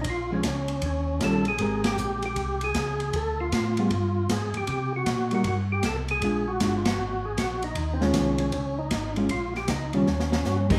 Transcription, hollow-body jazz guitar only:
X:1
M:4/4
L:1/8
Q:"Swing" 1/4=156
K:Ebmix
V:1 name="Hollow-body jazz guitar"
z [F,A,D] z4 [E,G,DF] z | [A,CGB]4- [A,CGB] z3 | z3 [G,_CFA] z4 | z3 [G,B,E] z4 |
[A,=DF] z [A,DF] z4 z | z [E,A,DF]3 z3 [A,DF] | z3 [E,G,DF] z3 [A,CGB] |]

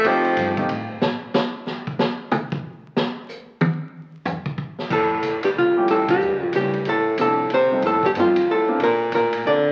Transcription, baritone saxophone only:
X:1
M:3/4
L:1/8
Q:"Swing" 1/4=185
K:F
V:1 name="Baritone saxophone" clef=bass
F,3 z3 | z6 | z6 | z6 |
z6 | A,,3 G,, F,,2 | A,, G,,3 G,,2 | A,,2 A,,2 C,2 |
A,, G,, F,,2 A,,2 | B,,2 B,,2 D,2 |]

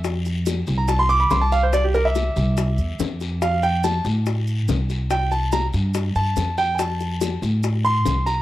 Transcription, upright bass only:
X:1
M:4/4
L:1/8
Q:1/4=142
K:F
V:1 name="Upright bass" clef=bass
F,,3 C,,3 C,,2- | C,,3 C,,2 E,, F,,2- | F,,3 A,,3 C,,2- | C,,3 G,,2 G,, F,,2- |
F,,3 A,,3 C,,2 |]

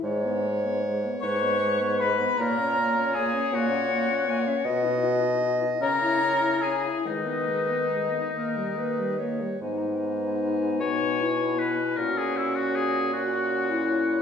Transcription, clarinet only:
X:1
M:6/8
L:1/16
Q:3/8=51
K:G#m
V:1 name="Clarinet"
c6 B6 | c12 | d6 c4 z2 | B6 A2 B2 c2 |
D8 E4 | F6 F3 E3 |]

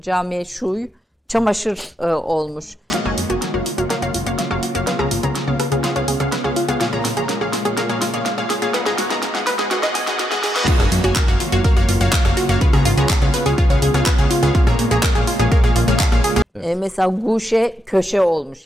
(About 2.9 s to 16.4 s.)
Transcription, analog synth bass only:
X:1
M:4/4
L:1/16
Q:1/4=124
K:F#
V:1 name="Analog synth bass" clef=bass
z F,,, F,, F,,, z F,,, z F,,, z F,,, F,,, F,,, z F,,, z F,,, | z C,, G,,, C,, z C,, z C,, z C,, C,, C,, z C,, z C,, | z A,,, A,, A,,, z A,,, z A,,, z A,,, A,,, A,,, z A,,, z A,,, | z G,,, G,, G,,, z G,,, z G,,, z G,,, G,,, G,,, z G,,, z G,,, |
z F,,, F,, F,,, z F,,, z F,,, z F,,, F,,, F,,, z F,,, z F,,, | z C,, G,,, C,, z C,, z C,, z C,, C,, C,, z C,, z C,, | z A,,, A,, A,,, z A,,, z A,,, z A,,, A,,, A,,, z A,,, z A,,, |]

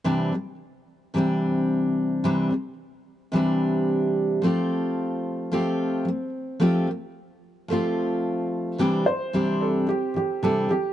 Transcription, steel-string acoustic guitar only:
X:1
M:4/4
L:1/8
Q:1/4=110
K:C
V:1 name="Steel-string acoustic guitar" clef=bass
[C,E,G,CDG] [C,E,G,] z2 [C,E,G,CDG]4 | [C,E,G,CDG] [C,E,G,] z2 [C,E,G,CDG]4 | [F,A,CFG]4 [F,A,CFG]2 [F,A,] z | [F,A,CFG] [F,A,] z2 [F,A,CFG]4 |
[C,E,G,CDG] [C,E,] [C,E,G,CDG]2 [C,E,G,] [C,E,G,] [C,E,G,CDG] [C,E,G,] |]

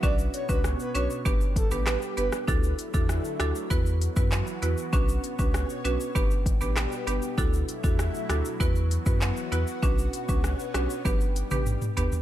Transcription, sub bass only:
X:1
M:4/4
L:1/16
Q:1/4=98
K:Bm
V:1 name="Sub bass" clef=bass
B,,,2 z C,,2 z B,,, z G,,,3 A,,,2 z G,,, z | D,,2 z E,,2 z D,, z E,,3 F,,2 z E,, z | B,,,2 z C,,2 z B,,, z G,,,3 A,,,2 z G,,, z | D,,2 z E,,2 z D,, z E,,3 F,,2 z E,, z |
B,,,2 z C,,2 z B,,, z G,,,3 A,,,2 z G,,, z |]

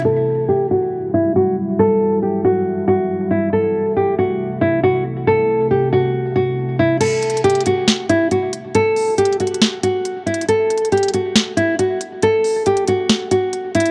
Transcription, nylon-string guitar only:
X:1
M:4/4
L:1/8
Q:1/4=138
K:Em
V:1 name="Nylon-string guitar"
A2 G F2 E F z | A2 G F2 F2 E | A2 G F2 E F z | A2 G F2 F2 E |
A2 G F2 E F z | A2 G F2 F2 E | A2 G F2 E F z | A2 G F2 F2 E |]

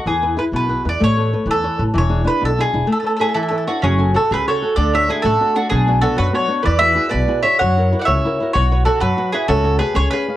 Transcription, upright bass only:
X:1
M:6/8
L:1/8
Q:3/8=128
K:A
V:1 name="Upright bass" clef=bass
E,,3 B,,,2 E,, | A,,,3 E,,2 A,,, | E,,,3 B,,,2 E,,, | z6 |
[K:F#m] F,,,3 C,, z2 | D,,3 A,,, z2 | B,,,3 F,, z2 | E,,3 B,,, z2 |
F,,3 C,, z2 | B,,,3 F,, z2 | C,,3 C,, z2 |]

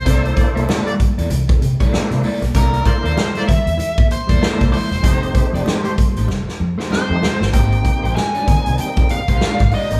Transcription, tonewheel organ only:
X:1
M:4/4
L:1/16
Q:"Swing 16ths" 1/4=96
K:Cmix
V:1 name="Tonewheel organ"
[B,DEA]4- [B,DEA] z6 z [B,DEc]2 z2 | [B,DEGB]4- [B,DEGB] z6 z [B,DEA]2 z2 | [_A,=A,C_EG]4- [_A,=A,CEG] z6 z [A,CEG]2 z2 | [B,C_EG]3 z3 [G,B,CE]4- [G,B,CE] z4 [B,CEG] |]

